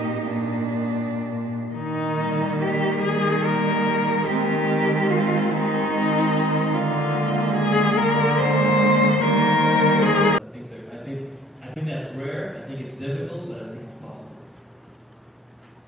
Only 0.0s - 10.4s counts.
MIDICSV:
0, 0, Header, 1, 5, 480
1, 0, Start_track
1, 0, Key_signature, -3, "major"
1, 0, Tempo, 978793
1, 851, Time_signature, 6, 3, 24, 8
1, 851, Tempo, 870827
1, 1331, Tempo, 832178
1, 3251, Tempo, 819672
1, 5856, End_track
2, 0, Start_track
2, 0, Title_t, "Cello"
2, 0, Program_c, 0, 42
2, 0, Note_on_c, 0, 67, 39
2, 117, Note_off_c, 0, 67, 0
2, 854, Note_on_c, 0, 63, 57
2, 1311, Note_off_c, 0, 63, 0
2, 1333, Note_on_c, 0, 67, 63
2, 1563, Note_off_c, 0, 67, 0
2, 1566, Note_on_c, 0, 68, 68
2, 1809, Note_on_c, 0, 70, 72
2, 1817, Note_off_c, 0, 68, 0
2, 2283, Note_on_c, 0, 67, 68
2, 2292, Note_off_c, 0, 70, 0
2, 2771, Note_on_c, 0, 65, 61
2, 2780, Note_off_c, 0, 67, 0
2, 3016, Note_on_c, 0, 63, 79
2, 3025, Note_off_c, 0, 65, 0
2, 3718, Note_on_c, 0, 65, 65
2, 3727, Note_off_c, 0, 63, 0
2, 4199, Note_off_c, 0, 65, 0
2, 4202, Note_on_c, 0, 68, 78
2, 4446, Note_on_c, 0, 70, 78
2, 4455, Note_off_c, 0, 68, 0
2, 4687, Note_on_c, 0, 72, 81
2, 4696, Note_off_c, 0, 70, 0
2, 5172, Note_on_c, 0, 70, 85
2, 5181, Note_off_c, 0, 72, 0
2, 5644, Note_on_c, 0, 68, 88
2, 5653, Note_off_c, 0, 70, 0
2, 5856, Note_off_c, 0, 68, 0
2, 5856, End_track
3, 0, Start_track
3, 0, Title_t, "Cello"
3, 0, Program_c, 1, 42
3, 0, Note_on_c, 1, 63, 37
3, 131, Note_on_c, 1, 62, 32
3, 139, Note_off_c, 1, 63, 0
3, 745, Note_off_c, 1, 62, 0
3, 1089, Note_on_c, 1, 58, 41
3, 1800, Note_off_c, 1, 58, 0
3, 1812, Note_on_c, 1, 58, 46
3, 2280, Note_off_c, 1, 58, 0
3, 2286, Note_on_c, 1, 60, 45
3, 2518, Note_off_c, 1, 60, 0
3, 2522, Note_on_c, 1, 60, 44
3, 3233, Note_off_c, 1, 60, 0
3, 3246, Note_on_c, 1, 60, 45
3, 3709, Note_off_c, 1, 60, 0
3, 3955, Note_on_c, 1, 58, 47
3, 4676, Note_off_c, 1, 58, 0
3, 4689, Note_on_c, 1, 58, 49
3, 5159, Note_off_c, 1, 58, 0
3, 5168, Note_on_c, 1, 58, 58
3, 5400, Note_off_c, 1, 58, 0
3, 5404, Note_on_c, 1, 58, 49
3, 5856, Note_off_c, 1, 58, 0
3, 5856, End_track
4, 0, Start_track
4, 0, Title_t, "Cello"
4, 0, Program_c, 2, 42
4, 0, Note_on_c, 2, 58, 39
4, 502, Note_off_c, 2, 58, 0
4, 1089, Note_on_c, 2, 55, 45
4, 1800, Note_off_c, 2, 55, 0
4, 1814, Note_on_c, 2, 55, 41
4, 2281, Note_off_c, 2, 55, 0
4, 2291, Note_on_c, 2, 56, 42
4, 2522, Note_off_c, 2, 56, 0
4, 2526, Note_on_c, 2, 56, 47
4, 3235, Note_off_c, 2, 56, 0
4, 3250, Note_on_c, 2, 56, 39
4, 3711, Note_off_c, 2, 56, 0
4, 3957, Note_on_c, 2, 56, 51
4, 4677, Note_off_c, 2, 56, 0
4, 4691, Note_on_c, 2, 56, 49
4, 5159, Note_off_c, 2, 56, 0
4, 5172, Note_on_c, 2, 55, 52
4, 5404, Note_off_c, 2, 55, 0
4, 5412, Note_on_c, 2, 55, 53
4, 5856, Note_off_c, 2, 55, 0
4, 5856, End_track
5, 0, Start_track
5, 0, Title_t, "Cello"
5, 0, Program_c, 3, 42
5, 0, Note_on_c, 3, 46, 40
5, 119, Note_off_c, 3, 46, 0
5, 134, Note_on_c, 3, 46, 37
5, 734, Note_off_c, 3, 46, 0
5, 853, Note_on_c, 3, 51, 58
5, 1490, Note_off_c, 3, 51, 0
5, 1573, Note_on_c, 3, 51, 58
5, 2207, Note_off_c, 3, 51, 0
5, 2291, Note_on_c, 3, 51, 60
5, 2929, Note_off_c, 3, 51, 0
5, 3011, Note_on_c, 3, 51, 59
5, 3636, Note_off_c, 3, 51, 0
5, 3716, Note_on_c, 3, 50, 63
5, 4362, Note_off_c, 3, 50, 0
5, 4447, Note_on_c, 3, 50, 68
5, 5084, Note_off_c, 3, 50, 0
5, 5168, Note_on_c, 3, 51, 71
5, 5804, Note_off_c, 3, 51, 0
5, 5856, End_track
0, 0, End_of_file